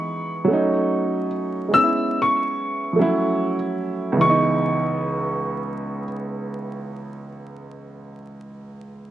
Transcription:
Already playing: grand piano E3 G#3 B3 D#4, upright piano C#6
0.45 grand piano F#3 A3
0.50 grand piano C#4 D#4
1.69 grand piano G#3 B3
1.74 grand piano C#4 D#4, upright piano E6
1.84 grand piano E4
2.22 upright piano C#6
2.93 grand piano F3 A3
2.99 grand piano F#3 C#4 E4
4.12 grand piano C#2
4.17 grand piano E3
4.21 grand piano G#3, upright piano C#6
4.25 grand piano B3
4.30 grand piano D#4

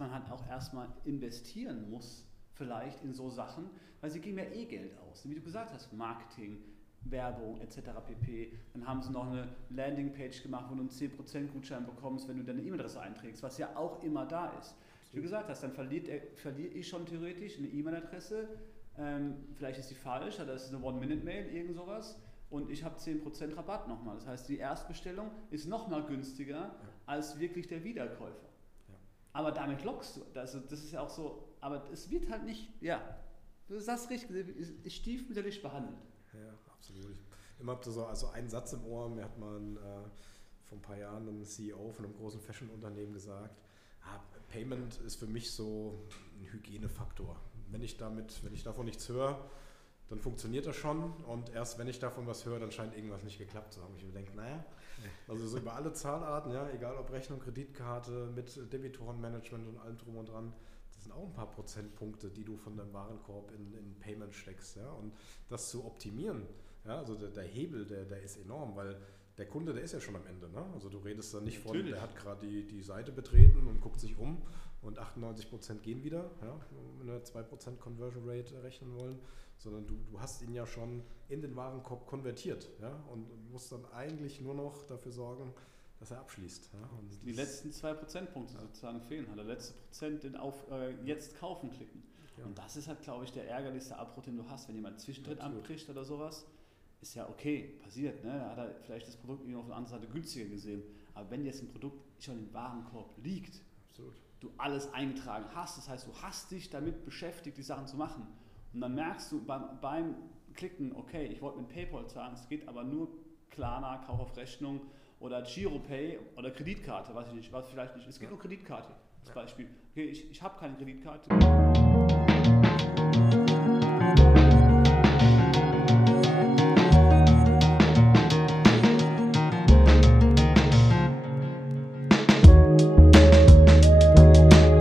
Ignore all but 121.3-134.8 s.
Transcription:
Already playing: synth texture F3 F5, tine electric piano F#3 G#3 D#4 A#4 C5
121.38 fingered electric bass D#2, tine electric piano D#3 A#3 F#5, nylon-string guitar D#3, synth texture C#4, string machine F#5, closed hi-hat
121.43 tine electric piano C#5
121.58 nylon-string guitar D#4
121.75 nylon-string guitar A#2, closed hi-hat
121.94 nylon-string guitar A#3
122.09 nylon-string guitar D#3, closed hi-hat
122.28 nylon-string guitar D#3, snare
122.44 nylon-string guitar A#2, closed hi-hat
122.62 nylon-string guitar F3, snare
122.79 nylon-string guitar D#3, closed hi-hat
122.97 nylon-string guitar D#3, closed hi-hat
123.13 nylon-string guitar A#2, closed hi-hat
123.31 nylon-string guitar A#3, closed hi-hat
123.47 nylon-string guitar D#3, closed hi-hat
123.66 nylon-string guitar A#3
123.81 nylon-string guitar D#3, closed hi-hat
124.00 nylon-string guitar F3
124.15 fingered electric bass C#2, tine electric piano C#3 A#3 G#4, nylon-string guitar D#3, closed hi-hat
124.20 tine electric piano C5
124.34 nylon-string guitar D#4, snare
124.51 nylon-string guitar A#2, closed hi-hat
124.69 nylon-string guitar A#3
124.85 nylon-string guitar D#3, closed hi-hat
125.04 nylon-string guitar D#3, snare
125.19 nylon-string guitar A#2, open hi-hat
125.38 nylon-string guitar F3
125.53 nylon-string guitar D#3, closed hi-hat
125.72 nylon-string guitar D#3
125.88 nylon-string guitar A#2, closed hi-hat
126.07 nylon-string guitar A#3, closed hi-hat
126.23 nylon-string guitar D#3, closed hi-hat
126.41 nylon-string guitar A#3
126.58 nylon-string guitar D#3, closed hi-hat
126.77 nylon-string guitar F3, snare
126.90 fingered electric bass D#2, tine electric piano D#3 A#3 F#5, nylon-string guitar D#3, closed hi-hat
126.95 tine electric piano C#5
127.10 nylon-string guitar D#4
127.27 nylon-string guitar A#2, closed hi-hat
127.46 nylon-string guitar A#3
127.61 nylon-string guitar D#3, closed hi-hat
127.80 nylon-string guitar D#3, snare
127.95 nylon-string guitar A#2, closed hi-hat
128.15 nylon-string guitar F3, snare
128.30 nylon-string guitar D#3, closed hi-hat
128.48 nylon-string guitar D#3, closed hi-hat
128.65 nylon-string guitar A#2, snare, closed hi-hat
128.83 nylon-string guitar A#3, snare
128.99 nylon-string guitar D#3, closed hi-hat
129.18 nylon-string guitar A#3
129.34 nylon-string guitar D#3, closed hi-hat
129.52 nylon-string guitar F3
129.66 fingered electric bass C#2, tine electric piano C#3 A#3 G#4, nylon-string guitar D#3, closed hi-hat
129.72 tine electric piano C5
129.86 nylon-string guitar D#4, snare
130.03 nylon-string guitar A#2, closed hi-hat
130.21 nylon-string guitar A#3
130.37 nylon-string guitar D#3, closed hi-hat
130.56 nylon-string guitar D#3, snare
130.72 nylon-string guitar A#2, open hi-hat
130.90 nylon-string guitar F3
132.11 snare
132.29 snare
132.43 fingered electric bass D#2, tine electric piano D#3 D#4 F#4, string machine G#4, kick, closed hi-hat
132.48 tine electric piano C#5
132.79 closed hi-hat
132.98 fingered electric bass D#2
133.13 soft synth lead C#5, snare, closed hi-hat
133.32 snare
133.48 fingered electric bass D#2, kick, closed hi-hat
133.67 snare
133.82 soft synth lead D#5, closed hi-hat
134.01 closed hi-hat
134.15 fingered electric bass D#2, tine electric piano D#3 D#4 F#4, closed hi-hat
134.20 tine electric piano C#5
134.35 closed hi-hat
134.51 snare, closed hi-hat

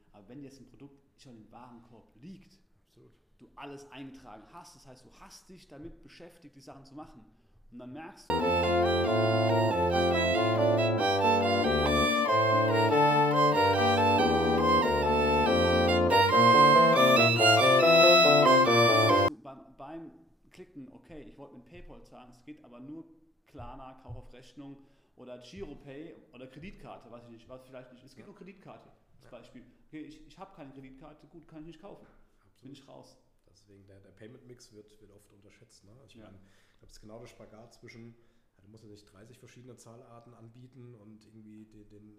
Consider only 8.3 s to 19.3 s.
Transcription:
Already playing: bassoon E2, trumpet A#4, violin A#5
8.42 bassoon F2, pipe organ F2, trumpet A4, violin A5
8.63 pipe organ A3 C4 F4, trumpet F4, violin F5
8.85 trumpet G4, violin G5
9.07 bassoon A2, pipe organ A2, trumpet F4, violin F5
9.29 pipe organ A3 C4 F4
9.49 trumpet A#4, violin A#5
9.71 pipe organ F2, bassoon F2, trumpet A4, violin A5
9.92 pipe organ A3 C4 F4, trumpet G4, violin G5
10.13 trumpet E4, violin E5
10.35 pipe organ A2, bassoon A2, trumpet F4, violin F5
10.57 pipe organ A3 C4 F4, trumpet D4, violin D5
10.78 trumpet E4, violin E5
10.99 bassoon G2, pipe organ G2, trumpet G4, violin G5
11.21 pipe organ A#3 D4, trumpet A4, violin A5
11.43 trumpet F4, violin F5
11.64 pipe organ D2, bassoon D2, trumpet G4, violin G5
11.85 pipe organ A#3 D4, trumpet D5, violin D6
12.28 bassoon A2, pipe organ A2, trumpet C5, violin C6
12.50 pipe organ A3 D4
12.71 trumpet A#4, violin A#5
12.91 bassoon D3, pipe organ D3, trumpet A4, violin A5
13.13 pipe organ A3 D4
13.33 trumpet C5, violin C6
13.54 bassoon G2, pipe organ G2, trumpet A#4, violin A#5
13.76 pipe organ A#3 D4, trumpet G4, violin G5
13.97 trumpet A4, violin A5
14.18 pipe organ E2, bassoon E2, trumpet G4, violin G5
14.41 pipe organ A#3 D4
14.61 trumpet C5, violin C6
14.82 pipe organ D2, bassoon D2, trumpet A#4, violin A#5
15.03 pipe organ A#3 D4, trumpet A4, violin A5
15.46 bassoon F2, pipe organ F2, trumpet G4, violin G5
15.69 pipe organ A#3 D4
15.88 trumpet F4, violin F5
16.10 pipe organ G2, bassoon G2, trumpet A#4, violin A#5
16.31 bassoon A#2, pipe organ A#2 A#3 E4, trumpet C5, violin C6
16.53 pipe organ D3, bassoon D3
16.74 pipe organ E3, bassoon E3
16.95 bassoon C3, pipe organ C3 A#3 E4, trumpet D5, violin D6
17.16 bassoon A#2, pipe organ A#2, trumpet E5, violin E6
17.39 bassoon A2, pipe organ A2, trumpet F5, violin F6
17.60 bassoon C3, pipe organ C3 C4 F4, trumpet D5, violin D6
17.81 bassoon E3, pipe organ E3, trumpet E5, violin E6
18.03 pipe organ F3, bassoon F3
18.24 pipe organ D3 C4 F4, bassoon D3
18.45 bassoon C3, pipe organ C3, trumpet C5, violin C6
18.66 pipe organ A#2, bassoon A#2, trumpet D5, violin D6
18.88 bassoon A2, pipe organ A2 D4 F4
19.09 bassoon G2, pipe organ G2, trumpet C5, violin C6

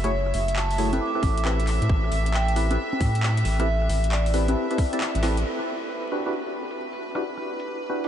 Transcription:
Already playing: analog synth bass F#1, violin section E5
0.04 synth stab A3 E4 F#4 G#4 C#5, vibraphone C#5, cross-stick, closed hi-hat
0.12 vibraphone C#5
0.26 cross-stick
0.34 analog synth bass F#1, vibraphone E5, open hi-hat
0.48 closed hi-hat
0.56 vibraphone A5, clap
0.71 vibraphone A5, open hi-hat
0.78 synth stab A3 E4 F#4 G#4 C#5, open hi-hat
0.93 synth stab C4 E4 G4 A4 B4, closed hi-hat, high conga
1.01 vibraphone D6
1.15 synth stab C4 E4 G4 A4 B4
1.23 analog synth bass A1, kick, cross-stick, open hi-hat, high conga
1.37 cross-stick, closed hi-hat
1.45 synth stab C4 E4 G4 A4 B4, clap
1.60 closed hi-hat
1.67 clap, open hi-hat
1.82 analog synth bass A2, closed hi-hat
1.89 analog synth bass A1, kick
2.04 cross-stick
2.12 analog synth bass A1, open hi-hat
2.26 closed hi-hat
2.34 vibraphone G5, clap
2.48 closed hi-hat
2.56 synth stab C4 E4 G4 A4 B4, open hi-hat
2.71 synth stab C4 E4 G4 A4 B4, closed hi-hat, high conga
2.93 high conga
3.01 analog synth bass A2, kick, open hi-hat, high conga
3.15 closed hi-hat
3.23 clap
3.37 closed hi-hat
3.45 analog synth bass A1, open hi-hat
3.60 synth stab C4 E4 G4 A4 B4, vibraphone E5, cross-stick, closed hi-hat
3.67 vibraphone E5
3.82 cross-stick
3.89 analog synth bass A1, open hi-hat
4.04 closed hi-hat
4.12 vibraphone D5, clap
4.26 vibraphone D5, open hi-hat
4.34 synth stab C4 E4 G4 A4 B4, open hi-hat
4.48 synth stab C4 E4 G4 A4 B4, closed hi-hat, high conga
4.71 synth stab C4 E4 G4 A4 B4, closed hi-hat
4.78 kick, cross-stick, open hi-hat, high conga
4.93 synth stab C4 E4 G4 A4 D5, cross-stick, closed hi-hat
5.00 clap
5.15 analog synth bass A1, closed hi-hat
5.23 synth stab C4 E4 G4 A4 B4, snare, open hi-hat
5.37 closed hi-hat
5.45 violin section B4
5.59 cross-stick
5.82 closed hi-hat
6.12 synth stab D4 E4 F#4 G4 B4
6.26 synth stab D4 E4 F#4 G4 B4, closed hi-hat
6.71 closed hi-hat
6.93 closed hi-hat
7.15 synth stab D4 E4 F#4 G4 B4, cross-stick, closed hi-hat
7.37 cross-stick
7.60 closed hi-hat
7.90 synth stab D4 E4 F#4 G4 B4
8.04 synth stab D4 E4 F#4 G4 B4, closed hi-hat

